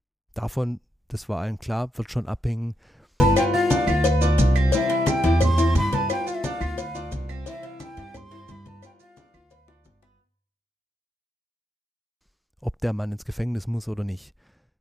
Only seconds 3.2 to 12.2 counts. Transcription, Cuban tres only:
3.20 3.52 B4 medium
3.54 3.70 F4 medium
3.70 3.87 D4 medium
3.87 4.04 F4 medium
4.05 4.21 B4 medium
4.21 4.55 D4 medium
4.56 4.72 C4 medium
4.73 4.90 C4 medium
4.90 5.23 E4 medium
5.24 5.57 G4 medium
5.58 5.75 C4 medium
5.75 5.92 G4 medium
5.93 6.26 B4 medium
6.27 6.43 F4 medium
6.44 6.61 D4 medium
6.61 6.77 F4 medium
6.78 6.95 B4 medium
6.95 7.28 D4 medium
7.29 7.45 C4 loud
7.46 7.63 C4 medium
7.63 7.96 E4 medium
7.97 8.31 G4 medium
8.31 8.48 C4 medium
8.49 8.65 G4 medium
8.66 8.99 B4 medium
9.00 9.17 F4 medium
9.17 9.34 D4 medium
9.34 9.51 F4 medium
9.51 9.68 B4 medium
9.68 10.02 D4 medium
10.03 10.19 B3 medium

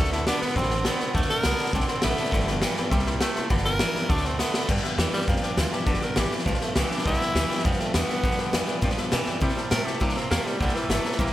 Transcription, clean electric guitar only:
0.00 0.27 D3 medium
0.00 0.28 A3 loud
0.28 0.54 D3 medium
0.28 0.54 B3 loud
0.57 0.85 D3 medium
0.57 0.86 C4 medium
0.86 1.12 D3 medium
0.86 1.13 B3 loud
1.15 1.44 D3 medium
1.15 1.45 A3 loud
1.45 1.72 D3 loud
1.45 1.72 B3 loud
1.74 2.02 D3 medium
1.74 2.04 C4 medium
2.03 2.30 D3 medium
2.03 2.30 B3 medium
2.33 2.61 G2 loud
2.33 2.63 D3 loud
2.62 2.89 G2 medium
2.62 2.89 E3 loud
2.92 3.19 C3 medium
2.92 3.21 G3 loud
3.20 3.48 C3 medium
3.20 3.48 A3 loud
3.50 3.79 G2 medium
3.50 3.80 D3 loud
3.80 4.07 G2 medium
3.80 4.07 E3 loud
4.08 4.38 D3 medium
4.08 4.39 A3 loud
4.39 4.66 D3 medium
4.39 4.66 B3 loud
4.69 4.97 G2 medium
4.69 4.98 D3 medium
4.98 5.25 G2 medium
4.98 5.25 E3 loud
5.28 5.56 G2 medium
5.28 5.57 F3 medium
5.57 5.84 G2 medium
5.57 5.84 E3 medium
5.86 6.15 G2 loud
5.86 6.16 D3 medium
6.16 6.43 G2 medium
6.16 6.43 E3 loud
6.46 6.74 G2 medium
6.46 6.76 F3 medium
6.76 7.02 G2 medium
6.76 7.03 E3 loud
7.06 7.34 G2 medium
7.06 7.35 D3 loud
7.35 7.62 G2 medium
7.35 7.62 E3 loud
7.64 7.93 G2 medium
7.64 7.94 F3 medium
7.94 8.21 G2 medium
7.94 8.21 E3 medium
8.24 8.52 G2 medium
8.24 8.54 D3 medium
8.53 8.80 G2 medium
8.53 8.80 E3 medium
8.83 9.11 G2 medium
8.83 9.13 F3 medium
9.12 9.39 G2 medium
9.12 9.39 E3 loud
9.42 9.71 C3 medium
9.42 9.72 G3 medium
9.72 9.98 C3 medium
9.72 9.99 A3 medium
10.01 10.29 C3 medium
10.01 10.30 A#3 medium
10.30 10.57 C3 medium
10.30 10.57 A3 medium
10.60 10.88 C3 medium
10.60 10.90 G3 medium
10.90 11.16 C3 medium
10.90 11.17 A3 medium
11.19 11.32 C3 medium
11.19 11.32 A#3 medium

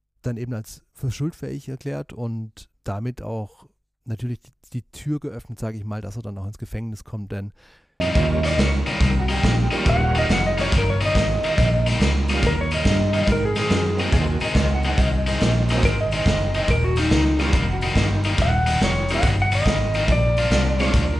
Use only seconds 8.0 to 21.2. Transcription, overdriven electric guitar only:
8.01 8.25 D#3 medium
8.01 8.25 G3 medium
8.01 8.25 A#3 medium
8.01 8.24 D#4 medium
8.44 8.67 D#3 medium
8.44 8.67 G3 medium
8.44 8.67 A#3 medium
8.44 8.67 D#4 loud
8.87 9.10 D#3 medium
8.87 9.10 G3 medium
8.87 9.10 A#3 medium
8.87 9.10 D#4 medium
9.29 9.53 D#3 medium
9.29 9.53 G3 medium
9.29 9.53 A#3 medium
9.29 9.52 D#4 medium
9.71 9.96 D#3 medium
9.71 9.95 G3 medium
9.71 9.95 A#3 medium
9.71 9.95 D#4 medium
10.15 10.39 D#3 medium
10.15 10.39 G3 medium
10.15 10.38 A#3 medium
10.15 10.38 D#4 medium
10.58 10.82 D#3 medium
10.58 10.81 G3 medium
10.58 10.81 A#3 medium
10.58 10.81 D#4 medium
11.01 11.25 D#3 medium
11.01 11.24 G3 medium
11.01 11.24 A#3 medium
11.01 11.24 D#4 medium
11.44 11.67 D#3 medium
11.44 11.67 G3 medium
11.44 11.67 A#3 medium
11.44 11.67 D#4 medium
11.87 12.10 D#3 medium
11.87 12.10 G3 medium
11.87 12.10 A#3 medium
11.87 12.10 D#4 medium
12.30 12.53 D#3 medium
12.30 12.53 G3 medium
12.30 12.53 A#3 medium
12.30 12.52 D#4 medium
12.72 12.95 D#3 medium
12.72 12.95 G3 medium
12.72 12.95 A#3 medium
12.72 12.95 D#4 medium
13.14 13.29 D#3 medium
13.14 13.29 G3 medium
13.14 13.29 A#3 medium
13.14 13.28 D#4 medium
13.56 13.80 D#3 medium
13.56 13.80 G#3 medium
13.56 13.80 C4 medium
13.56 13.80 D#4 medium
14.00 14.23 D#3 medium
14.00 14.23 G#3 medium
14.00 14.23 C4 medium
14.00 14.23 D#4 medium
14.42 14.65 D#3 medium
14.42 14.65 G#3 medium
14.42 14.65 C4 medium
14.42 14.65 D#4 medium
14.85 15.08 D#3 medium
14.85 15.08 G#3 medium
14.85 15.08 C4 medium
14.85 15.08 D#4 medium
15.27 15.51 D#3 medium
15.27 15.50 G#3 medium
15.27 15.50 C4 medium
15.27 15.50 D#4 loud
15.71 15.94 D#3 medium
15.71 15.93 G#3 medium
15.71 15.93 C4 medium
15.71 15.93 D#4 medium
16.13 16.36 D#3 medium
16.13 16.36 G#3 medium
16.13 16.36 C4 medium
16.13 16.35 D#4 medium
16.55 16.70 D#3 medium
16.55 16.70 G#3 medium
16.55 16.70 C4 medium
16.55 16.69 D#4 medium
16.97 17.21 D#3 medium
16.97 17.21 G3 medium
16.97 17.21 A#3 medium
16.97 17.20 D#4 loud
17.40 17.63 D#3 medium
17.40 17.63 G3 medium
17.40 17.63 A#3 medium
17.40 17.63 D#4 medium
17.83 18.06 D#3 medium
17.83 18.06 G3 medium
17.83 18.05 A#3 medium
17.83 18.06 D#4 medium
18.25 18.49 D#3 medium
18.25 18.48 G3 medium
18.25 18.48 A#3 medium
18.25 18.48 D#4 medium
18.67 18.91 D#3 medium
18.67 18.91 G3 medium
18.67 18.90 A#3 medium
18.67 18.90 D#4 loud
19.11 19.34 D#3 medium
19.11 19.34 G3 medium
19.11 19.33 A#3 medium
19.11 19.33 D#4 medium
19.52 19.76 D#3 medium
19.52 19.75 G3 medium
19.52 19.75 A#3 medium
19.52 19.75 D#4 medium
19.95 20.10 D#3 medium
19.95 20.10 G3 medium
19.95 20.10 A#3 medium
19.95 20.10 D#4 medium
20.38 20.61 F3 medium
20.38 20.61 A#3 medium
20.38 20.61 D4 medium
20.38 20.61 F4 medium
20.80 21.04 F3 medium
20.80 21.03 A#3 medium
20.80 21.03 D4 medium
20.80 21.03 F4 medium

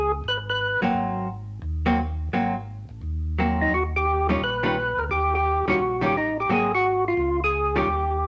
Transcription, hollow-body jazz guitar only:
0.82 1.27 F#3 medium
0.82 1.27 A#3 medium
0.82 1.27 C4 medium
1.86 1.97 F#3 medium
1.86 1.97 A#3 medium
1.86 1.98 C4 medium
2.33 2.53 F#3 medium
2.33 2.53 A#3 medium
2.33 2.53 C4 medium
3.39 3.72 F#3 medium
3.39 3.73 A#3 medium
3.39 3.73 C4 medium
4.29 4.40 D#3 medium
4.29 4.40 G3 medium
4.29 4.41 C#4 medium
4.29 4.41 F4 medium
4.63 4.74 D#3 medium
4.63 4.75 G3 medium
4.63 4.75 C#4 medium
4.63 4.75 F4 medium
5.68 5.79 D#3 medium
5.68 5.79 G3 medium
5.68 5.79 C#4 medium
5.68 5.79 F4 medium
6.01 6.13 D#3 medium
6.01 6.13 G3 medium
6.01 6.13 C#4 medium
6.01 6.14 F4 medium
6.49 6.69 F#3 medium
6.49 6.69 A#3 medium
6.49 6.69 C4 medium
7.76 7.87 D#3 medium
7.76 7.87 G3 medium
7.76 7.87 C#4 medium
7.76 7.87 F4 medium

